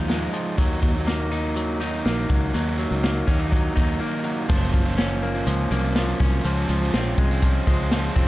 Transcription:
Already playing: fingered electric bass D#2, clean electric guitar F3 D#4
0.08 overdriven electric guitar F3 G#3 D#4 F4, clean electric guitar G#3, snare, closed hi-hat
0.33 clean electric guitar F3, closed hi-hat
0.58 fingered electric bass D#2, overdriven electric guitar D#3 A#3 D#4 F#4, clean electric guitar F#3, kick, closed hi-hat
0.82 fingered electric bass D#2, clean electric guitar F#3, kick, closed hi-hat
0.94 overdriven electric guitar A#3 D#4 F#4
1.07 clean electric guitar A#3, snare, closed hi-hat
1.31 overdriven electric guitar D#3 A#3 D#4 F#4, clean electric guitar D#4, closed hi-hat
1.56 clean electric guitar F#3, closed hi-hat
1.80 overdriven electric guitar D#3 A#3 D#4 F#4, clean electric guitar D#4, closed hi-hat
2.05 fingered electric bass A#1, overdriven electric guitar D#3 A#3 D#4 F#4, clean electric guitar A#3, snare, closed hi-hat
2.30 fingered electric bass C#2, clean electric guitar F#3, kick, closed hi-hat
2.54 fingered electric bass D#2, overdriven electric guitar D#3 A#3 D#4 F#4, clean electric guitar F#3, closed hi-hat
2.78 clean electric guitar F#3, closed hi-hat
2.90 fingered electric bass C#2, overdriven electric guitar A#3 D#4 F#4
3.03 clean electric guitar A#3, snare, closed hi-hat
3.27 fingered electric bass D#2, overdriven electric guitar D#3 A#3 D#4 F#4, clean electric guitar C#4, kick, closed hi-hat
3.40 clean electric guitar D#4
3.52 clean electric guitar F#3, kick, closed hi-hat
3.76 fingered electric bass D#2, overdriven electric guitar D#3 A#3 D#4 F#4, clean electric guitar D#4, kick, closed hi-hat
4.00 overdriven electric guitar D#3 A#3 D#4 F#4, clean electric guitar A#3
4.24 clean electric guitar F#3
4.49 fingered electric bass F#1, clean electric guitar F3, overdriven electric guitar F#3 A#3 C#4 F4, kick, crash
4.73 clean electric guitar F3, kick, closed hi-hat
4.85 overdriven electric guitar A#3 C#4 F4
4.98 clean electric guitar C#4, snare, closed hi-hat
5.23 clean electric guitar A#3, closed hi-hat
5.35 overdriven electric guitar A#3 C#4 F4
5.47 fingered electric bass C#2, clean electric guitar F3, closed hi-hat
5.71 fingered electric bass C2, overdriven electric guitar F#3 A#3 C#4 F4, clean electric guitar A#3, closed hi-hat
5.96 clean electric guitar F3, overdriven electric guitar F#3 A#3 C#4 F4, snare, closed hi-hat
6.20 fingered electric bass C2, overdriven electric guitar F#3 A#3 C#4 F4, clean electric guitar C#4, kick, open hi-hat
6.44 fingered electric bass C#2, overdriven electric guitar C#3 F3 G#3 C#4 F4 C5, clean electric guitar F3, closed hi-hat
6.69 fingered electric bass C#2, clean electric guitar F3, closed hi-hat
6.82 overdriven electric guitar G#3 C#4 F4 C5
6.93 fingered electric bass A#1, clean electric guitar C4, snare, closed hi-hat
7.18 fingered electric bass C2, clean electric guitar G#3, kick, closed hi-hat
7.31 overdriven electric guitar G#3 C#4 F4 C5
7.42 clean electric guitar F3, kick, closed hi-hat
7.67 fingered electric bass C#2, overdriven electric guitar G#3 C#4 F4 C5, clean electric guitar G#3, kick, closed hi-hat
7.91 clean electric guitar F3, overdriven electric guitar G#3 C#4 F4 C5, snare, closed hi-hat
8.15 fingered electric bass F1, overdriven electric guitar G#3 C#4 F4 C5, clean electric guitar C4, kick, open hi-hat

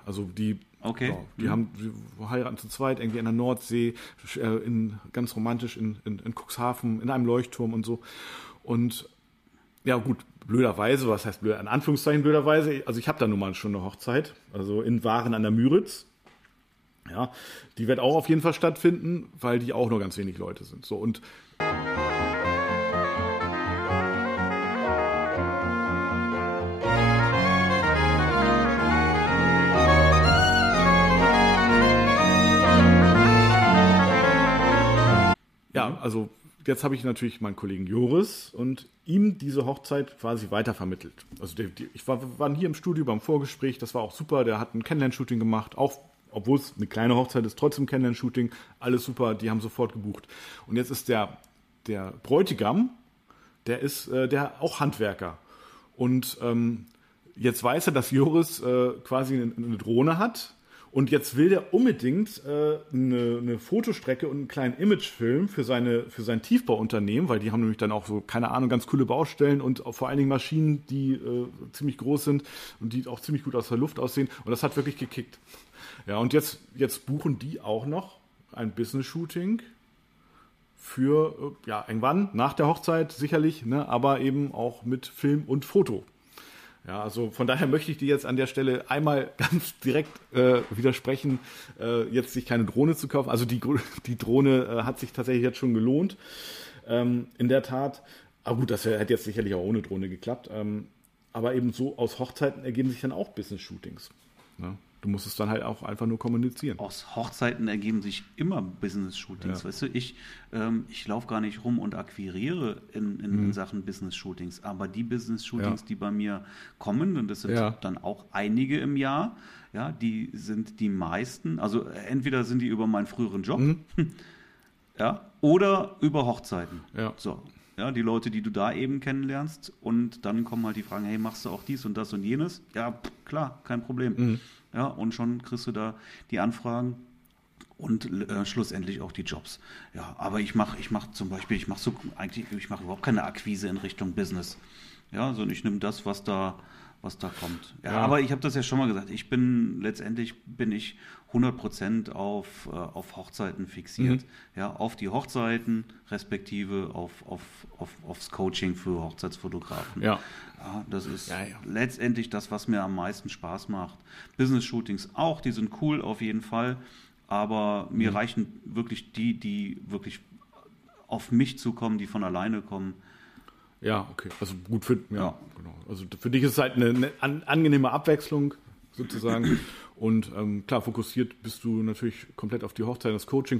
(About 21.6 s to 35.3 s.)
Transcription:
Already playing: lute C4 D#4, viola section D#4, violin section F#4 D#6
21.60 oboe G#4
21.70 cello section D#2, viola section C4, violin section D#4 C6
21.86 oboe A#4
21.95 lute D#2, cello section D#2, viola section D#4, violin section F#4 D#6, oboe C5
22.10 oboe G#4
22.19 cello section D#2, lute D#2, viola section C4, violin section D#4 C6
22.34 oboe A#4
22.39 lute A3 C4, viola section C4, violin section F4
22.44 cello section F2, lute F2, oboe C5, violin section A5
22.58 oboe C#5
22.68 cello section F2, lute F2, viola section A3, violin section A4 C6, oboe C5
22.92 cello section F2, lute F2, viola section C4, violin section F4 A5, oboe D#5
23.04 oboe C#5
23.16 cello section F2, lute F2, viola section A3, violin section A4 C6
23.29 oboe C5
23.40 cello section F2, lute F2, viola section C4, violin section F4 A5, oboe A4
23.52 oboe D#4
23.65 cello section F2, lute F2, viola section A3, violin section A4 C6
23.79 oboe F4
23.85 lute A#3 C#4 F#4, violin section C#4
23.89 cello section F#2, lute F#2, viola section F#3, oboe G#4, violin section A#5
24.01 oboe A#4
24.12 cello section F#2, lute F#2, viola section A#3, violin section F#4 F#5
24.26 oboe C5
24.37 lute F#2, cello section F#2, viola section F#3, violin section C#4 A#5, oboe A#4
24.50 oboe G#4
24.61 cello section F#2, lute F#2, viola section A#3, violin section F#4 F#5
24.76 oboe C5
24.81 lute A#3 D#4 F#4
24.86 lute D#2, cello section D#2, viola section F#3, violin section D#4 D#5, oboe A#4
24.98 oboe G#4
25.11 lute D#2, cello section D#2, viola section A#3, violin section F#4 F#5
25.26 oboe F#4
25.32 lute A#3 C#4 F4, violin section C#4
25.36 cello section F2, lute F2, viola section F3, oboe F4, violin section C#5
25.60 lute F2, cello section F2, viola section A#3, violin section F4 F5
25.86 lute F2, cello section F2, viola section F3, violin section C#4 C#5
26.10 lute F2, cello section F2, viola section A#3, violin section F4 F5
26.31 lute A3 C4 F4
26.36 cello section F2, lute F2, viola section F3, violin section C4 A5
26.61 lute F2, cello section F2, viola section A3, violin section F4 F5
26.81 double bass section A#1, cello section A#2, lute A#3 C#4 F4, violin section A#5
26.85 lute A#2, viola section C#4, violin section F4, oboe A#4
26.96 oboe G#4, violin section G#5
27.20 oboe A#4, violin section A#5
27.32 double bass section F#1, cello section F#2, lute F#2, oboe C5, violin section C6
27.46 oboe C#5, violin section C#6
27.70 oboe C5, violin section C6
27.82 cello section D#2, lute D#2, double bass section D#2, viola section C4, violin section D#4 A#5, oboe A#4
27.94 oboe G#4, violin section G#5
28.19 oboe F#4, violin section F#5
28.27 lute A#3 F4, viola section A#3, oboe F4
28.31 cello section C#2, double bass section C#2, violin section F4 F5
28.42 oboe D#4, violin section D#5
28.65 oboe C#4, violin section C#5
28.78 lute D#2, double bass section D#2, cello section D#2, viola section A#3, oboe F4, violin section G#4 F5
28.90 oboe F#4, violin section F#5
29.14 oboe G#4, violin section G#5
29.27 double bass section F1, lute F2, cello section F2, viola section C#4, oboe A#4, violin section A#5
29.52 viola section C#4
29.71 lute A#3 D#4 F#4
29.75 lute D#2, cello section D#2, double bass section D#2, viola section C4, violin section F#4 D#6, oboe D#5
29.88 oboe C#5, violin section C#6
30.12 oboe D#5, violin section D#6
30.23 double bass section F#1, lute F#2, cello section F#2, viola section A#3, violin section D#4 F6, oboe F5
30.36 oboe F#5, violin section F#6
30.61 oboe F5, violin section F6
30.72 double bass section F1, lute F2, cello section F2, viola section C4, violin section G#4 D#6, oboe D#5
30.84 oboe C#5, violin section C#6
31.09 oboe C5, violin section C6
31.18 lute A#3 D#4 A#4, violin section F#4 A#5
31.22 double bass section F#1, lute F#2, cello section F#2, viola section A#3, oboe A#4
31.32 oboe G#4, violin section G#5
31.57 oboe F#4, violin section F#5
31.69 double bass section G#1, cello section G#2, lute G#2, violin section F4 A#5, oboe A#4
31.81 oboe C5, violin section C6
32.06 oboe C#5, violin section C#6
32.18 double bass section F#1, cello section F#2, lute F#2, viola section A#3, violin section D#4 D#6, oboe D#5
32.41 violin section D#4
32.63 lute C4 F4, oboe D#4, violin section F4 D#5
32.67 double bass section F1, lute F2, cello section F2
32.79 oboe C#4, violin section C#5
33.02 oboe D#4, violin section D#5
33.14 double bass section A1, lute A2, cello section A2, violin section F4 F5, oboe F4
33.25 oboe A4, violin section A5
33.49 oboe F#4, violin section F#5
33.61 double bass section F#1, lute F#2, cello section F#2, viola section A3, oboe F4, violin section A4 F5
33.74 oboe D#4, violin section D#5
33.99 oboe C#4, violin section C#5
34.06 lute C4 F4
34.10 double bass section A1, lute A2, cello section A2, oboe C4, viola section C4, violin section A4 C5
34.23 oboe C#4, violin section C#5
34.47 oboe C4, violin section C5
34.58 double bass section A#1, lute A#2, cello section A#2, oboe C4, viola section C4, violin section C5
34.72 oboe C#4, violin section C#5
34.96 oboe D#4, violin section D#5
35.08 double bass section F#1, lute F#2, cello section F#2, viola section A3, oboe F4, violin section A4 F5

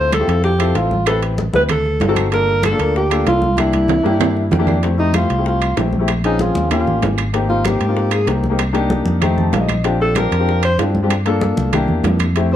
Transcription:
Already playing: fingered electric bass D2, alto saxophone C5
0.12 alto saxophone A4, high bongo, high conga, high timbale, claves
0.19 grand piano C4 E4 F4 G4
0.26 fingered electric bass F2, grand piano C4 E4 F4 A4, high conga, high timbale
0.44 alto saxophone G4, high bongo, high conga
0.58 grand piano C4 E4 F4 A4, high bongo, high conga, high timbale, claves
0.75 fingered electric bass A1, alto saxophone F4, high bongo, low bongo, high conga, high timbale
0.91 high bongo, high conga
1.06 grand piano C4 E4 G4 B4, alto saxophone A4, high bongo, high conga, high timbale, claves
1.23 high bongo, high conga, high timbale
1.38 high bongo, high conga
1.53 fingered electric bass D2, grand piano C4 E4 G4 B4, alto saxophone B4, high conga
1.69 alto saxophone A4, high bongo, high conga, low conga, high timbale, claves
1.85 high bongo, high conga
2.00 fingered electric bass G1, high bongo, low bongo, high conga, high timbale, low timbale
2.08 grand piano C4 D#4 F#4 A4
2.16 high bongo, high conga, high timbale, claves
2.31 grand piano A#3 D4 F4 A4, alto saxophone A#4, high bongo, high conga, high timbale
2.48 high bongo, high conga
2.63 alto saxophone A4, high bongo, high conga, high timbale, claves
2.71 grand piano A#3 D4 F4 A4
2.79 fingered electric bass D2, grand piano A#3 D4 F4 A#4, high conga, high timbale
2.95 alto saxophone G4, high bongo, high conga
3.10 grand piano A#3 D4 F4 A4, high conga, high timbale, claves
3.27 fingered electric bass C2, alto saxophone F4, high bongo, low bongo, high conga, high timbale, low timbale
3.42 high bongo, high conga
3.56 grand piano A#3 D4 E4 G4, alto saxophone E4, high bongo, high conga, high timbale, claves
3.73 high bongo, high conga, high timbale
3.88 high bongo, low conga, high timbale
4.03 fingered electric bass G2, grand piano A#3 D4 E4 G4, low timbale
4.20 high bongo, low conga, high timbale, claves
4.37 high bongo
4.51 fingered electric bass F2, grand piano G5, high bongo, low bongo, low conga, low timbale
4.59 grand piano A#3 D4 E4 G4
4.67 grand piano D5, high bongo, low conga, low timbale, claves
4.82 grand piano A3 C4 E4 G4, high bongo, high conga, high timbale
4.98 grand piano A3 C4 E4 G4, alto saxophone D#4, high bongo, high conga
5.14 grand piano A3 C4 E4 G4, alto saxophone F4, high bongo, high conga, high timbale, claves
5.30 fingered electric bass C2, high conga, high timbale
5.38 grand piano A3 C4 E4 G4
5.46 alto saxophone F4, high bongo, high conga
5.61 high bongo, high conga, high timbale, claves
5.76 fingered electric bass A#1, grand piano A3 C4 E4 G4, high bongo, low bongo, high conga, high timbale, low timbale
5.93 high bongo, high conga
5.99 grand piano A3 C4 E4 G4
6.08 high bongo, high timbale, claves
6.24 grand piano C4 C#4 F4 G#4, alto saxophone D#4, high bongo, high conga, high timbale
6.39 alto saxophone F4, high bongo, high conga
6.55 fingered electric bass D#2, high conga
6.70 grand piano A#3 C#4 F4 G4, alto saxophone F4, high bongo, high conga, low conga, high timbale, claves
6.86 fingered electric bass A1, high bongo, high conga, low conga
7.02 fingered electric bass G#1, high bongo, low bongo, high conga, high timbale, low timbale
7.18 high bongo, high timbale, claves
7.33 grand piano A#3 C4 D#4 G4, high bongo, high timbale
7.48 grand piano A#3 C4 D#4 G4, alto saxophone F4, high bongo, high conga
7.65 grand piano A#3 C4 D#4 G4, alto saxophone G4, high bongo, high conga, high timbale, claves
7.80 fingered electric bass G#2, high conga, high timbale
7.87 grand piano A#3 C4 D#4 F4
7.96 high bongo, high conga
8.11 alto saxophone G#4, high bongo, high conga, high timbale, claves
8.26 fingered electric bass C2, grand piano A#3 C4 D#4 G4, high bongo, low bongo, high conga, high timbale
8.43 high bongo, high conga
8.50 grand piano A#3 C4 D#4 G4
8.59 high bongo, high timbale, claves
8.73 grand piano A#3 D4 D#4 G4, high bongo, high conga, high timbale
8.90 high bongo, high conga
9.05 fingered electric bass F2, high conga
9.21 grand piano A3 C4 D#4 G4, high bongo, high conga, low conga, high timbale, claves
9.37 grand piano A5, high bongo, high conga, low conga
9.53 fingered electric bass A#1, grand piano F5, high bongo, low bongo, high conga, high timbale, low timbale
9.61 grand piano D#5
9.69 high bongo, high conga, high timbale, claves
9.84 grand piano C4 D4 F4 G4, high bongo, high conga, high timbale
10.00 grand piano C4 D4 F4 G4, alto saxophone A4, high bongo, high conga
10.15 grand piano C4 D4 F4 G4, alto saxophone A#4, high bongo, high conga, high timbale, claves
10.32 fingered electric bass F2, high conga, high timbale
10.38 grand piano C4 D4 F4 G4
10.48 high bongo, high conga
10.63 alto saxophone C5, high bongo, high timbale, claves
10.78 fingered electric bass G2, grand piano C4 D4 F4 G4, high bongo, low bongo, high timbale, low timbale
10.95 high bongo, high conga
11.03 grand piano C4 D4 F4 G4
11.10 high bongo, high conga, high timbale, claves
11.25 grand piano A#3 D4 F4 A4, high bongo, high conga, high timbale
11.41 high bongo, high conga
11.57 fingered electric bass C2, high conga
11.73 grand piano A#3 D4 E4 G4, high bongo, high conga, low conga, high timbale, claves
11.88 fingered electric bass E2, high bongo, high conga, low conga
12.04 fingered electric bass F2, high bongo, low bongo, high conga, high timbale, low timbale
12.19 high bongo, high conga, high timbale, claves
12.35 grand piano A3 C4 E4 G4, high bongo, high conga, high timbale
12.51 grand piano A3 C4 E4, high conga

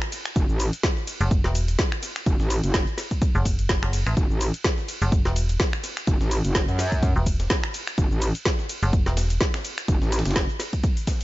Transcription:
0.02 finger snap, shaker
0.12 closed hi-hat, open hi-hat, ride, shaker
0.26 finger snap, closed hi-hat, shaker
0.36 wobble bass F#1, kick, closed hi-hat, shaker
0.49 wobble bass A1, shaker
0.60 closed hi-hat, open hi-hat, ride, shaker
0.73 closed hi-hat, shaker
0.83 kick, snare, closed hi-hat, shaker
0.97 snare, shaker
1.07 closed hi-hat, open hi-hat, ride, shaker
1.21 fm bass F#1, closed hi-hat, shaker
1.31 kick, closed hi-hat, shaker
1.44 fm bass E1, snare, closed hi-hat, shaker
1.55 closed hi-hat, open hi-hat, ride, shaker
1.68 closed hi-hat, shaker
1.79 kick, snare, closed hi-hat, shaker
1.92 finger snap, closed hi-hat, shaker
2.03 snare, closed hi-hat, open hi-hat, ride, shaker
2.16 finger snap, closed hi-hat, shaker
2.26 wobble bass F#1, kick, closed hi-hat, shaker
2.40 wobble bass A1, snare, shaker
2.50 closed hi-hat, open hi-hat, ride, shaker
2.63 wobble bass F#1, closed hi-hat, shaker
2.74 kick, snare, closed hi-hat, shaker
2.87 closed hi-hat, shaker
2.98 snare, closed hi-hat, open hi-hat, ride, shaker
3.11 kick, closed hi-hat, shaker
3.22 kick, closed hi-hat, shaker
3.35 fm bass F#1, shaker
3.45 kick, closed hi-hat, open hi-hat, ride, shaker
3.59 closed hi-hat, shaker
3.69 kick, snare, closed hi-hat, shaker
3.83 fm bass F#1, finger snap, shaker
3.93 closed hi-hat, open hi-hat, ride, shaker
4.06 fm bass A1, finger snap, closed hi-hat, shaker
4.17 wobble bass F#1, kick, closed hi-hat, shaker
4.30 wobble bass A1, shaker
4.41 closed hi-hat, open hi-hat, ride, shaker
4.54 closed hi-hat, shaker
4.64 kick, snare, closed hi-hat, shaker
4.78 snare, shaker
4.88 closed hi-hat, open hi-hat, ride, shaker
5.02 fm bass F#1, closed hi-hat, shaker
5.12 kick, closed hi-hat, shaker
5.25 fm bass E1, snare, closed hi-hat, shaker
5.36 closed hi-hat, open hi-hat, ride, shaker
5.49 closed hi-hat, shaker
5.60 kick, snare, closed hi-hat, shaker
5.73 finger snap, closed hi-hat, shaker
5.84 snare, closed hi-hat, open hi-hat, ride, shaker
5.97 finger snap, closed hi-hat, shaker
6.07 wobble bass F#1, kick, closed hi-hat, shaker
6.21 wobble bass A1, snare, shaker
6.31 closed hi-hat, open hi-hat, ride, shaker
6.44 wobble bass F#1, closed hi-hat, shaker
6.55 kick, snare, closed hi-hat, shaker
6.68 wobble bass F#2, closed hi-hat, shaker
6.79 snare, closed hi-hat, open hi-hat, ride, shaker
6.92 kick, closed hi-hat, shaker
7.03 kick, closed hi-hat, shaker
7.16 fm bass E1, shaker
7.26 kick, closed hi-hat, open hi-hat, ride, shaker
7.40 snare, closed hi-hat, shaker
7.50 kick, snare, closed hi-hat, shaker
7.64 finger snap, shaker
7.74 closed hi-hat, open hi-hat, ride, shaker
7.87 finger snap, closed hi-hat, shaker
7.98 wobble bass F#1, kick, closed hi-hat, shaker
8.11 wobble bass A1, shaker
8.22 closed hi-hat, open hi-hat, ride, shaker
8.35 closed hi-hat, shaker
8.45 kick, snare, closed hi-hat, shaker
8.59 snare, shaker
8.69 closed hi-hat, open hi-hat, ride, shaker
8.83 fm bass F#1, closed hi-hat, shaker
8.93 kick, closed hi-hat, shaker
9.06 fm bass E1, snare, closed hi-hat, shaker
9.17 snare, closed hi-hat, open hi-hat, ride, shaker
9.30 closed hi-hat, shaker
9.41 kick, snare, closed hi-hat, shaker
9.54 finger snap, snare, closed hi-hat, shaker
9.65 closed hi-hat, open hi-hat, ride, shaker
9.78 finger snap, closed hi-hat, shaker
9.88 wobble bass F#1, kick, closed hi-hat, shaker
10.02 wobble bass A1, snare, shaker
10.12 snare, closed hi-hat, open hi-hat, ride, shaker
10.19 snare, closed hi-hat
10.26 wobble bass F#1, snare, closed hi-hat, shaker
10.31 snare, closed hi-hat
10.36 kick, snare, closed hi-hat, shaker
10.49 closed hi-hat, shaker
10.60 snare, closed hi-hat, open hi-hat, ride, shaker
10.73 kick, closed hi-hat, shaker
10.84 kick, closed hi-hat, shaker
10.97 open hi-hat, shaker
11.07 kick, snare, closed hi-hat, open hi-hat, ride, shaker

